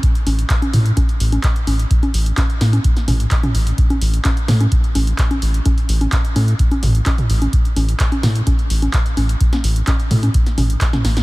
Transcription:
<<
  \new Staff \with { instrumentName = "Analog synth bass" } { \clef bass \time 4/4 \key c \major \tempo 4 = 128 r8 a,,8 r8 a,8 r8 a,,8 r8 a,,8 | r8 a,,8 r8 a,8 r8 a,,8 r8 a,,8 | r8 a,,8 r8 a,8 r8 a,,8 r8 a,,8 | r8 a,,8 r8 a,8 r8 a,,8 r8 a,,8 |
r8 a,,8 r8 a,8 r8 a,,8 r8 a,,8 | r8 a,,8 r8 a,8 r8 a,,8 r8 a,,8 | }
  \new DrumStaff \with { instrumentName = "Drums" } \drummode { \time 4/4 <hh bd>16 hh16 <cgho hho>16 hh16 <hc hh bd>16 <cgho hh>16 <hho toml>16 hh16 <cgho hh bd>16 hh16 hho16 <cgho hh>16 <hc hh bd>16 hh16 <cgho hho>16 hh16 | <hh bd>16 <cgho hh>16 hho16 hh16 <hc cgho hh bd>16 hh16 <hho sn>16 <cgho hh>16 <hh bd>16 <hh sn>16 <cgho hho toml>16 hh16 <hc hh bd>16 <cgho hh toml>16 hho16 hh16 | <hh bd>16 <cgho hh>16 hho16 hh16 <hc cgho hh bd>16 hh16 <hho sn toml>16 <cgho hh>16 <hh bd>16 hh16 <cgho hho>16 hh16 <hc hh bd>16 <cgho hh>16 hho16 hh16 | <cgho hh bd>16 hh16 hho16 <cgho hh>16 <hc hh bd>16 hh16 <cgho hho>16 hh16 <hh bd>16 <cgho hh>16 <hho toml>16 hh16 <hc cgho hh bd>16 <hh toml>16 hho16 <cgho hh>16 |
<hh bd>16 hh16 <cgho hho>16 hh16 <hc hh bd>16 <cgho hh>16 <hho sn toml>16 hh16 <cgho hh bd>16 hh16 hho16 <cgho hh>16 <hc hh bd>16 hh16 <cgho hho>16 hh16 | <hh bd>16 <cgho hh sn>16 hho16 hh16 <hc cgho hh bd>16 hh16 <hho toml>16 <cgho hh>16 <hh bd>16 <hh sn>16 <cgho hho toml>16 hh16 <hc hh bd>16 <cgho hh sn toml>16 <hho sn>16 <hh sn>16 | }
>>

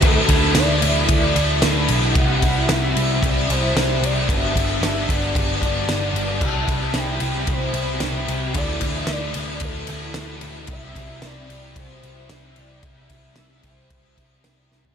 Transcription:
<<
  \new Staff \with { instrumentName = "Soft synth lead" } { \time 4/4 \key c \major \tempo 4 = 112 a'4 d''4 d''4. r8 | fis''4 e''4 d''8 c''4 d''8 | e''4 e''8 d''4 d''4. | a''4 g''4 c''4 r4 |
d''8. e''16 d''4 a'4 r4 | e''4 d''4 c''4 e''8 d''8 | e''4 e''8 c''4. r4 | }
  \new Staff \with { instrumentName = "Overdriven electric guitar" } { \time 4/4 \key c \major <d e a e'>8 <e a e'>8 <d e a e'>8 <e a e'>4 <e a e'>8 <d e a e'>4 | <c g c' e'>8 <g c' e'>8 <c g c' e'>8 <g c' e'>4 <g c' e'>8 <c g c' e'>4 | <g, d g b d'>8 <g b d'>8 <d g b d'>8 <g b d'>4 <g b d'>8 <d g b d'>4 | <c g c' e'>8 <g c' e'>8 <c g c' e'>8 <g c' e'>4 <g c' e'>8 <c g c' e'>4 |
<d e a e'>8 <e a e'>8 <d e a e'>8 <e a e'>4 <e a e'>8 <d e a e'>4 | <c g c' e'>8 <g c' e'>8 <c g c' e'>8 <g c' e'>4 <g c' e'>8 <c g c' e'>4 | <c g c' e'>8 <g c' e'>8 <c g c' e'>8 <g c' e'>4 <g c' e'>8 <c g c' e'>4 | }
  \new Staff \with { instrumentName = "Picked electric bass" } { \clef bass \time 4/4 \key c \major d,8 d,8 d,8 d,8 d,8 d,8 d,8 b,,8 | c,8 c,8 c,8 c,8 c,8 c,8 c,8 c,8 | g,,8 g,,8 g,,8 g,,8 g,,8 g,,8 g,,8 g,,8 | c,8 c,8 c,8 c,8 c,8 c,8 c,8 c,8 |
d,8 d,8 d,8 d,8 d,8 d,8 d,8 d,8 | c,8 c,8 c,8 c,8 c,8 c,8 c,8 c,8 | c,8 c,8 c,8 c,8 c,8 c,8 c,8 c,8 | }
  \new DrumStaff \with { instrumentName = "Drums" } \drummode { \time 4/4 <bd cymr>8 <bd cymr>8 <cymr sn>8 cymr8 <bd cymr>8 cymr8 <cymr sn>8 cymr8 | <bd cymr>8 <bd cymr>8 <cymr sn>8 cymr8 <bd cymr>8 cymr8 <cymr sn>8 cymr8 | <bd cymr>8 <bd cymr>8 <cymr sn>8 <bd cymr>8 <bd cymr>8 <bd cymr>8 <cymr sn>8 cymr8 | <cymc bd>8 <bd cymr>8 <cymr sn>8 cymr8 <bd cymr>8 cymr8 <cymr sn>8 cymr8 |
<bd cymr>8 <bd cymr>8 <cymr sn>8 cymr8 <bd cymr>8 cymr8 <cymr sn>8 cymr8 | <bd cymr>8 <bd cymr>8 <cymr sn>8 cymr8 <bd cymr>8 cymr8 <cymr sn>8 cymr8 | <bd cymr>8 <bd cymr>8 <cymr sn>8 <bd cymr>8 <bd cymr>8 <bd cymr>8 <cymr sn>8 sn16 tomfh16 | }
>>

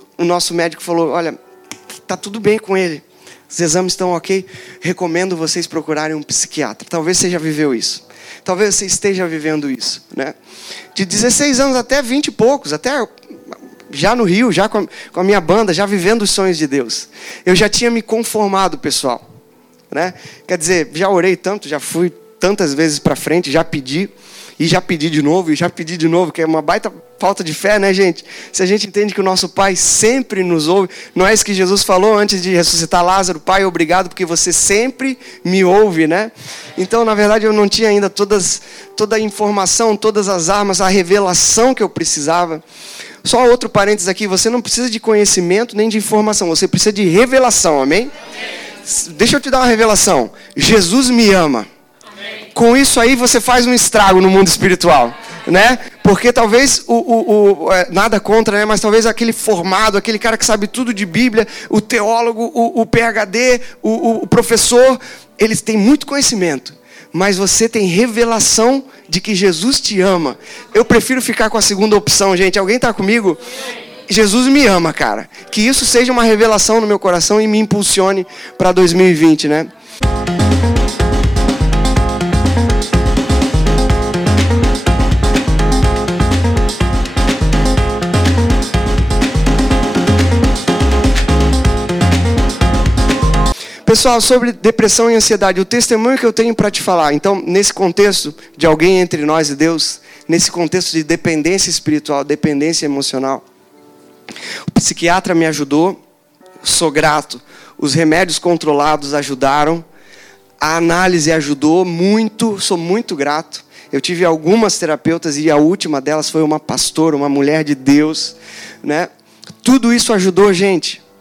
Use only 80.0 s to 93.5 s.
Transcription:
<<
  \new Staff \with { instrumentName = "Ambient pad" } { \time 4/4 \key f \minor \tempo 4 = 124 r1 | r1 | r1 | r1 |
r1 | r1 | <aes' c'' f'' c'''>1 | }
  \new Staff \with { instrumentName = "Tine electric piano" } { \time 4/4 \key f \minor <aes c' f' aes'>8 r16 <aes c' f' aes'>16 r8 <aes c' f' aes'>16 r16 <aes c' f' aes'>8 r16 <aes c' f' aes'>16 r8 <aes c' f' aes'>8 | <aes c' f' aes'>8 r16 <aes c' f' aes'>16 r8 <aes c' f' aes'>16 r16 <aes c' f' aes'>8 r16 <aes c' f' aes'>16 r8 <aes c' f' aes'>8 | <aes c' f' aes'>8 r16 <aes c' f' aes'>16 r8 <aes c' f' aes'>16 r16 <aes c' f' aes'>8 r16 <aes c' f' aes'>16 r8 <aes c' f' aes'>8 | <aes c' f' aes'>8 r16 <aes c' f' aes'>16 r8 <aes c' f' aes'>16 r16 <aes c' f' aes'>8 r16 <aes c' f' aes'>16 r8 <aes c' f' aes'>8 |
<aes c' f' aes'>8 r16 <aes c' f' aes'>16 r8 <aes c' f' aes'>16 r16 <aes c' f' aes'>8 r16 <aes c' f' aes'>16 r8 <aes c' f' aes'>8 | <aes c' f' aes'>8 r16 <aes c' f' aes'>16 r8 <aes c' f' aes'>16 r16 <aes c' f' aes'>8 <aes c' f' aes'>16 r8 <aes c' f' aes'>8 r16 | <aes c' f' aes'>8 r16 <aes c' f' aes'>16 r8 <aes c' f' aes'>16 r16 <aes c' f' aes'>8 r16 <aes c' f' aes'>16 r8 <aes c' f' aes'>8 | }
  \new Staff \with { instrumentName = "Picked electric bass" } { \clef bass \time 4/4 \key f \minor r8 f16 aes16 r16 bes16 r8 f16 r4 ees8 c'16 | r8 f16 aes16 r16 bes16 r8 f16 r4 ees8 c'16 | r8 f16 aes16 r16 bes16 r8 f16 r4 ees8 c'16 | r8 f16 aes16 r16 bes16 r8 f16 r4 ees8 c'16 |
r8 f16 aes16 r16 bes16 r8 f16 r4 ees8 c'16 | r8 f16 aes16 r16 bes16 r8 f16 r4 ees8 c'16 | r8 f16 f8 bes16 r8 f16 r4 ees8 c'16 | }
  \new Staff \with { instrumentName = "808-style bass" } { \clef bass \time 4/4 \key f \minor f,,16 r8 f,8. f,,16 r16 f,,16 f,,16 r16 f,,16 r16 f,,8. | f,,16 r8 f,8. f,,16 r8 f,,16 r16 c,16 r16 f,,8. | f,,16 r8 f,8. f,,16 r16 f,,16 f,,16 r16 f,,16 r16 f,,8. | f,,16 r8 f,8. f,,16 r8 f,,16 r16 f,,16 r16 f,,8. |
f,,16 r8 f,8. f,,16 r16 f,,16 f,,16 r16 f,,16 r16 f,,8. | f,,16 r8 f,8. f,,16 r8 c,8 f,,8 c,8. | f,,16 r8 f,8. f,,16 r16 f,,16 f,,16 r16 f,,16 r16 f,,8. | }
  \new DrumStaff \with { instrumentName = "Drums" } \drummode { \time 4/4 <bd cymr tamb>16 tamb16 cymr16 <sn tamb>16 <cymr sn tamb>16 tamb16 <cymr sn>16 tamb16 <bd cymr tamb>16 <sn tamb>16 <bd cymr>16 <sn tamb>16 <cymr sn tamb>16 tamb16 cymr16 tamb16 | <bd cymr tamb>16 <cymr tamb>16 cymr16 <bd tamb>16 <cymr sn tamb>16 tamb16 cymr16 tamb16 <bd cymr tamb>16 <sn tamb>16 <cymr sn>16 <sn tamb>16 <cymr sn tamb>16 tamb16 <cymr sn>16 tamb16 | <bd cymr tamb>16 tamb16 cymr16 <sn tamb>16 <hc cymr sn tamb>16 tamb16 <cymr sn>16 tamb16 <bd cymr tamb>16 <sn tamb>16 <bd cymr>16 <sn tamb>16 <hc cymr sn tamb>16 tamb16 cymr16 tamb16 | <bd cymr tamb>16 <cymr tamb>16 cymr16 <bd tamb>16 <hc cymr sn tamb>16 tamb16 cymr16 tamb16 <bd cymr tamb>16 <sn tamb>16 cymr16 <sn tamb>16 <hc cymr sn tamb>16 tamb16 <cymr sn>16 tamb16 |
<bd cymr tamb>16 tamb16 cymr16 <sn tamb>16 <hc cymr sn tamb>16 tamb16 <cymr sn>16 tamb16 <bd cymr tamb>16 <sn tamb>16 <bd cymr>16 tamb16 <hc cymr sn tamb>16 tamb16 <cymr sn>16 <cymr sn tamb>16 | <cymr sn tamb>16 <cymr sn tamb>16 <cymr sn>16 <cymr sn tamb>16 <hc cymr sn tamb>16 tamb16 <cymr sn>16 tamb16 <cymr sn tamb>16 <cymr sn tamb>16 <cymr sn>16 <cymr sn tamb>16 <hc tamb>16 <cymr sn tamb>16 <cymr sn>16 tamb16 | <bd cymr tamb>16 tamb16 cymr16 <sn tamb>16 <hc cymr sn tamb>16 tamb16 <cymr sn>16 tamb16 <bd cymr tamb>16 <sn tamb>16 <bd cymr>16 <sn tamb>16 <hc cymr sn tamb>16 tamb16 cymr16 tamb16 | }
>>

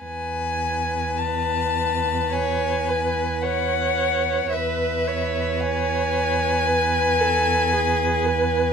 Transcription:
<<
  \new Staff \with { instrumentName = "Violin" } { \time 4/4 \key e \major \tempo 4 = 55 gis''4 a''4 gis''4 fis''4 | e''4 gis''2. | }
  \new Staff \with { instrumentName = "Viola" } { \time 4/4 \key e \major r2 cis''8 b'8 cis''4 | b'8 cis''4. b'8 a'8 gis'8 b'8 | }
  \new Staff \with { instrumentName = "Violin" } { \time 4/4 \key e \major b'1 | b'1 | }
  \new Staff \with { instrumentName = "Cello" } { \clef bass \time 4/4 \key e \major e,1 | e,1 | }
>>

